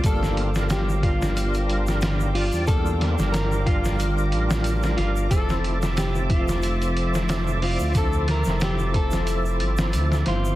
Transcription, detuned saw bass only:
X:1
M:4/4
L:1/16
Q:"Swing 16ths" 1/4=91
K:Gdor
V:1 name="Detuned saw bass" clef=bass
G,,,12- G,,,3 E,,- | E,,3 G,,,6- G,,, A,,,4 G,,,2 | F,,,12- F,,,3 D,,- | D,,3 F,,,6- F,,, G,,,2 D,,2 G,,,2 |]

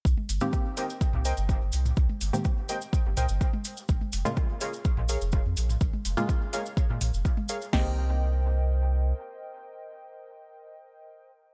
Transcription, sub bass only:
X:1
M:4/4
L:1/16
Q:1/4=125
K:Cphr
V:1 name="Sub bass" clef=bass
C,, z G,,, z6 C,,2 G,,,2 G,,, C,,2 | C,, z G,,, z6 G,,, C,, G,,, z4 | B,,, z F,,, z6 B,,,2 F,,,2 F,, B,,,2 | B,,, z F,,, z6 B,, B,,, F,,, z4 |
C,,12 z4 | z16 |]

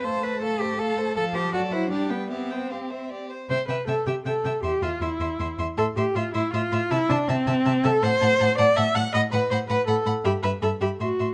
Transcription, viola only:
X:1
M:3/4
L:1/8
Q:1/4=159
K:C
V:1 name="Viola"
A,6 | F,2 ^F,2 G,2 | C4- C z | c B A G A2 |
G F E3 z | A G F E F2 | E D C3 A | [K:Em] c3 d e f |
^d B c B A z | G B A G F2 |]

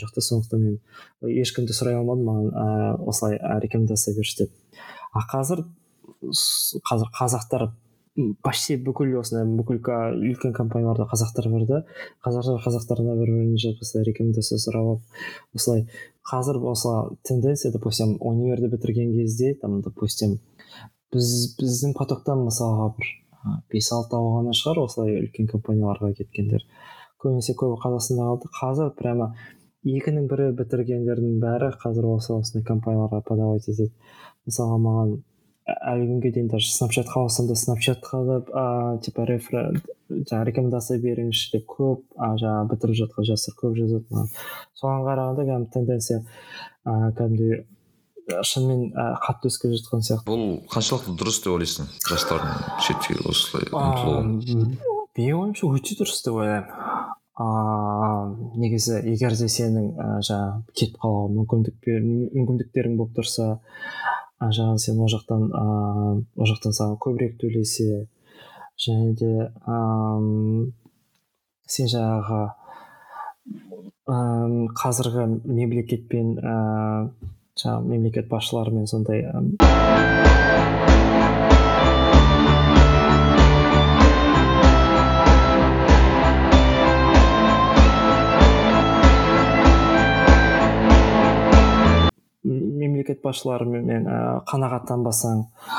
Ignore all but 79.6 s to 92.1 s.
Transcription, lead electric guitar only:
X:1
M:4/4
L:1/8
Q:1/4=96
K:Ador
V:1 name="Lead electric guitar"
e g2 z3 e d- | d2 e2 d2 c2 | e3 z3 d c- | c2 e2 d e3 |
e g2 z3 e d |]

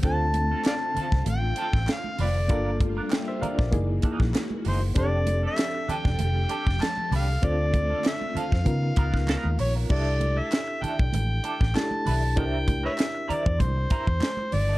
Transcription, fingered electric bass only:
X:1
M:4/4
L:1/16
Q:"Swing 16ths" 1/4=97
K:C
V:1 name="Fingered electric bass" clef=bass
D,,4 z3 C,, A,,,2 z A,,, z2 F,,,2 | G,,,4 z3 _B,,, ^F,,,2 z ^A,,, z2 F,,,2 | F,,,4 z3 E,,, F,,,2 z F,,, z2 C,,2 | D,,4 z3 F,, _D,2 _D,,3 _E,, _B,,,2 |
C,,4 z3 B,,, A,,,2 z A,,, z2 B,,,2 | C,,4 z3 E,, C,,2 z E,, z2 G,,,2 |]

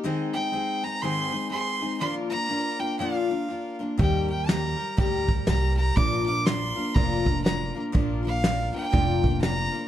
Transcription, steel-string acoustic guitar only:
X:1
M:4/4
L:1/8
Q:"Swing" 1/4=122
K:Bbmix
V:1 name="Steel-string acoustic guitar"
[A,,E,A,CEA] [A,CEA] [A,CEA] [A,CEA] [A,,E,A,CEA] [A,CEA] [A,CEA] [A,CEA] | [B,,F,B,DFB] [B,DFB] [B,DFB] [B,DFB] [B,,F,B,DFB] [B,DFB] [B,DFB] [B,DFB] | [E,G,B,GB] [G,GB] [G,B,GB] [G,GB] [E,G,B,GB] [G,GB] [G,B,GB] [G,GB] | [B,,F,B,DFB] [B,DFB] [B,DFB] [B,DFB] [B,,F,B,DFB] [B,DFB] [B,DFB] [B,DFB] |
[B,,F,B,DFB] [B,DFB] [B,DFB] [B,DFB] [B,,F,B,DFB] [B,DFB] [B,DFB] [B,DFB] |]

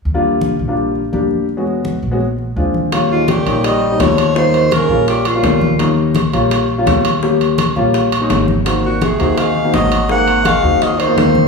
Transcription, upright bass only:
X:1
M:4/4
L:1/8
Q:1/4=167
K:Eb
V:1 name="Upright bass" clef=bass
E,,3 B,,,3 _F,,2- | _F,,3 B,,,3 E,,2- | [K:Ebmix] E,,3 B,,,3 E,,2- | E,,3 B,,,3 E,,2- |
E,,3 B,,,3 E,,2- | E,,3 B,,,3 A,,,2- | A,,,3 E,,3 A,,,2- | A,,,3 E,,3 E,,2 |]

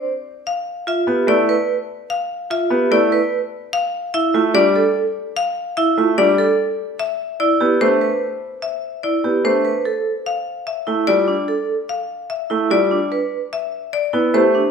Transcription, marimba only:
X:1
M:4/4
L:1/8
Q:1/4=147
K:Gmix
V:1 name="Marimba"
z2 f z e z d z | z2 f z e z d z | z2 f z e z d z | z2 f z e z d z |
z2 e z d z c z | z2 e z d z c z | z2 f z e z d z | z2 f z e z d z |
z2 e z d z c z |]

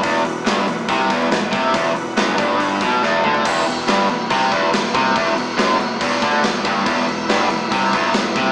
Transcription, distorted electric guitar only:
X:1
M:4/4
L:1/8
Q:1/4=141
K:Em
V:1 name="Distorted electric guitar" clef=bass
E,, E,, G,, E,, C, E,, E,, C, | E,, E,, F,, G,,2 B,, E,, D, | E,, E,, G,, E,, C, E,, E,, C, | E,, E,, F,, E,, E,, D, E,, G,, |
E,, E,, G,, E,, C, E,, E,, C, |]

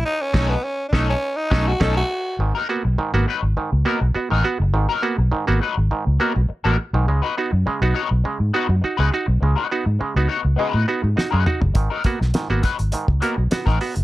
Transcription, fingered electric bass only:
X:1
M:4/4
L:1/16
Q:1/4=102
K:G#dor
V:1 name="Fingered electric bass" clef=bass
z2 B,,,2 z2 B,,,2 z2 B,,,2 B,,,2 z2 | G,,, z2 B,,, z G,,, z G,,, z C,, z B,,, z =A,,, z F,,, | G,,, z2 B,,, z G,,, z G,,, z C,, z B,,, z =A,,, z B,,, | C,, z2 F,, z B,,, z B,,, z G,, z F,, z C,, z B,,, |
C,, z2 G,, z C,, z C,, z =A,, z G,, z F,, z F,,, | G,,, z2 B,,, z G,,, z G,,, z C,, z B,,, z =A,,, z F,,, |]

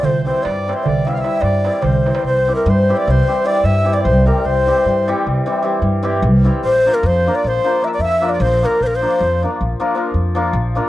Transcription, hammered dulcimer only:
X:1
M:11/8
L:1/8
Q:1/4=152
K:Cmix
V:1 name="Hammered dulcimer"
z [E,G,CE] z [E,G,CE] z [E,G,CE] [E,G,CE] z [E,G,CE] z [E,G,CE] | z [E,G,CEG] z [E,G,CEG] z [E,G,CEG] [E,G,CEG] z [E,G,CEG] z [E,G,CEG] | z [E,G,CEG] z [E,G,CEG] z [E,G,CEG] [E,G,CEG] z [E,G,CEG] z [E,G,CEG] | z [F,B,DFB] z [F,B,DFB] z [F,B,DFB] [F,B,DFB] z [F,B,DFB] z [F,B,DFB] |
z [F,B,DFB] z [F,B,DFB] z [F,B,DFB] [F,B,DFB] z [F,B,DFB] z [F,B,DFB] |]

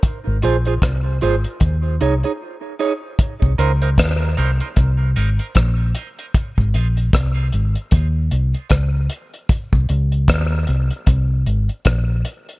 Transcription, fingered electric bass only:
X:1
M:4/4
L:1/16
Q:"Swing 16ths" 1/4=76
K:Cphr
V:1 name="Fingered electric bass" clef=bass
z A,,, B,,,2 C,,2 A,,, z E,,2 C,, z4 z | z C,, D,,2 E,,2 C,, z C,,2 A,,, z B,,,2 z2 | z A,,, B,,,2 C,,2 A,,, z E,,2 C,, z D,,2 z2 | z C,, D,,2 E,,2 C,, z C,,2 A,,, z B,,,2 z2 |]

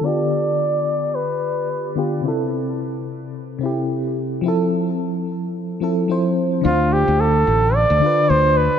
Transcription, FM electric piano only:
X:1
M:4/4
L:1/8
Q:"Swing 16ths" 1/4=109
K:Ddor
V:1 name="FM electric piano"
[D,B,FG]6- [D,B,FG] [D,B,FG] | [C,CEA]4- [C,CEA] [C,CEG]3 | [F,CEA]4- [F,CEA] [F,CEA] [F,CEc]2 | [D,DFc]4- [D,DFc] [D,DFB]3 |]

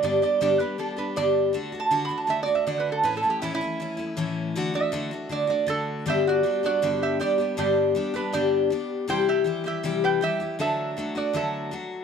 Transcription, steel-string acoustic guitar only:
X:1
M:4/4
L:1/8
Q:1/4=159
K:G
V:1 name="Steel-string acoustic guitar"
[G,,D,G,B,DG] [G,B,DG] [G,,D,G,B,DG] [G,B,DG] [G,B,DG] [G,B,DG] [G,,D,G,B,DG]2 | [D,A,DF] [A,DF] [D,A,DF] [A,DF] [D,A,DF] [A,DF] [D,A,DF]2 | [A,,E,A,^CE] [A,CE] [A,,E,A,CE] [A,CE] [E,A,CE] [A,CE] [A,,E,A,CE]2 | [D,A,DF] [A,DF] [D,A,DF] [A,DF] [D,A,DF] [A,DF] [D,A,DF]2 |
[G,,D,G,B,DG]2 [G,B,DG] [G,B,DG] [G,,D,G,B,DG]2 [G,B,DG] [G,B,DG] | [G,,D,G,B,DG]2 [G,B,DG] [G,B,DG] [G,,D,G,B,DG]2 [G,B,DG]2 | [C,E,G,EG]2 [E,G,EG] [G,EG] [C,E,G,EG]2 [E,G,EG] [G,EG] | [D,F,A,DF]2 [F,A,DF] [A,DF] [D,F,A,DF]2 [F,A,DF]2 |]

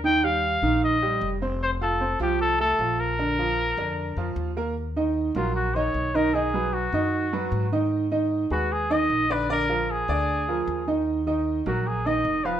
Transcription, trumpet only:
X:1
M:4/4
L:1/8
Q:1/4=152
K:Ebm
V:1 name="Trumpet"
=g f3 e3 z | =c =A2 =G A A2 B- | B6 z2 | z3 F G d2 B |
A2 ^F4- F z | z3 G A e2 c | B2 A4- A z | z3 G A e2 c |]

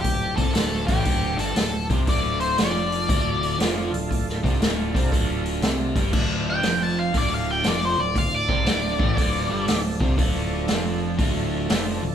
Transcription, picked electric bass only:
X:1
M:4/4
L:1/8
Q:"Swing" 1/4=118
K:Dm
V:1 name="Picked electric bass" clef=bass
D,,, C,, D,,, A,,, D,,, G,,, D,,, C,, | D,,,2 F,,,2 D,,,2 F,,, D,,, | D,,, C,, D,,, C,, D,,,2 C,, G,,, | D,,,2 F,,,2 D,,,2 F,,, D,,, |
D,,, C,, D,,, A,,, D,,, G,,, D,,, C,, | D,,,2 F,,,2 D,,,2 F,,, D,,, |]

